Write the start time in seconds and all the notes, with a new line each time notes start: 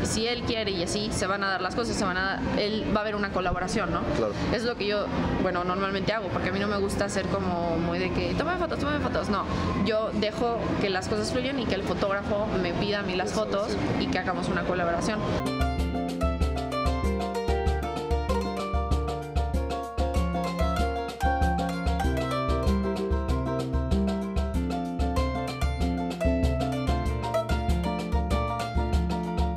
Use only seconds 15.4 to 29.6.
Already playing: C3
15.44 C4 D4 A4 D5, muted cavaquinho stroke, cross-stick, closed hi-hat
15.59 A4 D5 F5, kick
15.76 F3 D4 A4 D5, kick, cross-stick, closed hi-hat
15.80 F5
15.93 C4 D4 A4 D5 F5, closed hi-hat
16.08 muted cavaquinho stroke, cross-stick, closed hi-hat
16.21 A4 D5 E5, kick, closed hi-hat
16.39 C3 C4 D4 A4, kick, cross-stick, closed hi-hat
16.55 A4 D5 F5, cross-stick, closed hi-hat
16.70 D4 A4 D5 F5, closed hi-hat
16.85 A4 C5 D5 F5, kick, cross-stick, closed hi-hat
17.03 G3 D4 F4 G4 A#4 D5 F5, kick, closed hi-hat
17.19 A#4 D5 F5, cross-stick
17.34 A#4, closed hi-hat
17.47 D4 F4 G4 A#4 D5 F5, kick, cross-stick, closed hi-hat
17.65 D3 G4 A#4 D5 F5, kick, cross-stick, closed hi-hat
17.82 D4 F4 A4 A#4 D5 F5, closed hi-hat
17.96 D4 F4 A#4, muted cavaquinho stroke, cross-stick, closed hi-hat
18.10 A#4 D5 F5, kick
18.28 G3 G4 A#4 C5 D5 F5, kick, cross-stick, closed hi-hat
18.34 A#4
18.41 D4 F4 C5 F5
18.45 A#4 D5, closed hi-hat
18.57 D5, muted cavaquinho stroke, cross-stick, closed hi-hat
18.73 A#4 D5 F5, kick, closed hi-hat
18.90 D3 D4 F4 A#4, kick, cross-stick, closed hi-hat
19.07 A#4 D5 F5, cross-stick
19.21 G4 A#4 D5 F5, closed hi-hat
19.36 A#4 D5 F5, kick, cross-stick
19.53 A#3 C#4 F4 A#4 C5 C#5 F5, kick, closed hi-hat
19.70 A#4 C#5 F5, cross-stick, closed hi-hat
19.83 closed hi-hat
19.98 C#4 F4 C5 C#5 F5, kick, cross-stick, closed hi-hat
20.02 A#4
20.14 F3 F4 A#4 C#5, kick, cross-stick, closed hi-hat
20.18 C#5 F5
20.33 C#4 F4 A#4 C5 C#5 F5, closed hi-hat
20.44 C5, cross-stick, closed hi-hat
20.49 muted cavaquinho stroke
20.59 C#4 F4 C5 E5 F5, kick
20.63 A#4 C#5
20.76 A#3 C#4 F4 C5 F5, kick, cross-stick, closed hi-hat
20.81 A#4 C#5 F5
20.95 A#4 C#5 F5, closed hi-hat
21.08 muted cavaquinho stroke, cross-stick, closed hi-hat
21.20 C#4 F5 G5, kick, closed hi-hat
21.25 F4 A#4 C5 C#5
21.41 F3, kick, cross-stick, closed hi-hat
21.58 C#4 F4 A#4 C5 C#5 F5, cross-stick, closed hi-hat
21.69 F4 F5, closed hi-hat
21.73 A#4 C#5 F5
21.86 A#4 C#5 F5, kick, cross-stick, closed hi-hat
22.00 C3 G5
22.04 A#3 E4 G4 A#4 C5 E5, kick, closed hi-hat
22.17 E5, cross-stick
22.22 A#4 C5
22.31 D5, closed hi-hat
22.48 A#3 E4 G4 A#4 C5 E5, kick, cross-stick, closed hi-hat
22.63 G3 C5, kick, cross-stick, closed hi-hat
22.67 E4 A#4 C5 E5
22.82 A#3 E4 G4 A#4 C5 E5, closed hi-hat
22.96 A#3 E4 G4, muted cavaquinho stroke, cross-stick, closed hi-hat
23.11 A#4 C5 E5, kick
23.28 C3 E4 A#4 C5 E5, kick, cross-stick, closed hi-hat
23.45 A#3 E4 G4 A#4 C5 E5, closed hi-hat
23.59 muted cavaquinho stroke, cross-stick, closed hi-hat
23.73 A#4 C5 E5, kick, closed hi-hat
23.91 G3 A#3 E4 G4, kick, cross-stick, closed hi-hat
24.07 A#4 C5 E5, cross-stick
24.21 E4 A#4 C5 E5, closed hi-hat
24.36 A#4 C5 E5, kick, cross-stick
24.54 F3 C4 D4 A4 D5 F5, kick, closed hi-hat
24.70 A4 D5 F5, cross-stick, closed hi-hat
24.85 closed hi-hat
24.99 C4 D4 A4 D5 F5, kick, cross-stick, closed hi-hat
25.16 C3 D4 A4 C5 D5 F5, kick, cross-stick, closed hi-hat
25.34 C4 D4 A4 D5 F5, closed hi-hat
25.48 D5, muted cavaquinho stroke, cross-stick, closed hi-hat
25.61 A4 D5 F5, kick
25.80 F3 C4 D4 A4 D5 F5, kick, cross-stick, closed hi-hat
25.97 A4 D5 F5, closed hi-hat
26.10 muted cavaquinho stroke, cross-stick, closed hi-hat
26.21 C4 E5
26.25 D4 A4 D5, kick, closed hi-hat
26.43 C3, kick, cross-stick, closed hi-hat
26.60 C4 D4 A4 D5 F5, cross-stick, closed hi-hat
26.72 D4 A4 D5, closed hi-hat
26.77 D5 F5
26.87 A3 D4 F4 A4 C5 D5 F5, kick, cross-stick, closed hi-hat
27.05 A#2 A4 D5, kick, closed hi-hat
27.10 F5 A#5
27.23 D5 F5 A#5, cross-stick
27.34 E5, closed hi-hat
27.49 A3 D4 F4 F5 A#5, kick, cross-stick, closed hi-hat
27.54 D5
27.68 F3 A4 D5 F5 A#5, kick, cross-stick, closed hi-hat
27.84 A3 D4 F4 D5 F5 A#5, closed hi-hat
27.88 D5
27.99 muted cavaquinho stroke, cross-stick, closed hi-hat
28.12 A#4 D5 F5 A#5, kick
28.30 A#2 A3 D4 F4 A4 D5 F5 A#5, kick, cross-stick, closed hi-hat
28.47 D5 F5 A#5, closed hi-hat
28.59 F5, muted cavaquinho stroke, cross-stick, closed hi-hat
28.74 A3 D4 F4 A#5, kick, closed hi-hat
28.79 D5 F5
28.93 F3, kick, cross-stick, closed hi-hat
29.10 A3 D4 F4 D5 F5 A#5, cross-stick
29.23 A4 D5, closed hi-hat
29.27 F5 A#5
29.37 F5 A#5, kick, cross-stick
29.42 D5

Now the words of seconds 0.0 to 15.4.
Si él quiere y así, se van a dar las cosas, se van a él va a haber una colaboración, ¿no? Claro. Es lo que yo, bueno, normalmente hago, porque a mí no me gusta hacer como muy de que, toma fotos, toma fotos. No, yo dejo que las cosas fluyan y que el fotógrafo me pida a mí las fotos y que hagamos una colaboración.